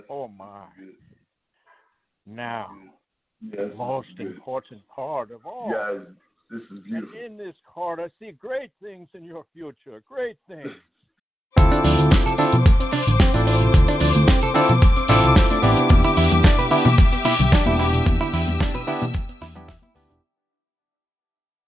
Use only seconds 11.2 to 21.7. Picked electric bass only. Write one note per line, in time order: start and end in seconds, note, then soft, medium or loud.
11.58 11.68 D2 loud
11.85 11.95 D2 medium
11.99 12.08 D2 medium
12.53 12.62 B2 medium
13.07 13.16 A1 medium
13.34 13.68 A1 medium
13.74 13.84 D2 loud
14.01 14.11 D2 medium
14.15 14.24 D2 medium
14.69 14.78 B2 medium
15.09 15.19 A1 loud
15.24 15.32 C2 medium
15.63 15.73 A1 loud
15.90 16.00 E2 loud
16.17 16.27 E2 medium
16.31 16.40 E2 medium
16.86 16.95 B2 medium
17.40 17.49 B1 medium
17.67 18.00 E1 loud
18.07 18.17 E2 loud
18.33 18.44 E2 medium
18.48 18.57 E2 medium
19.02 19.11 B2 medium
19.42 19.76 E2 medium
19.95 20.06 D2 loud
20.10 20.19 E1 medium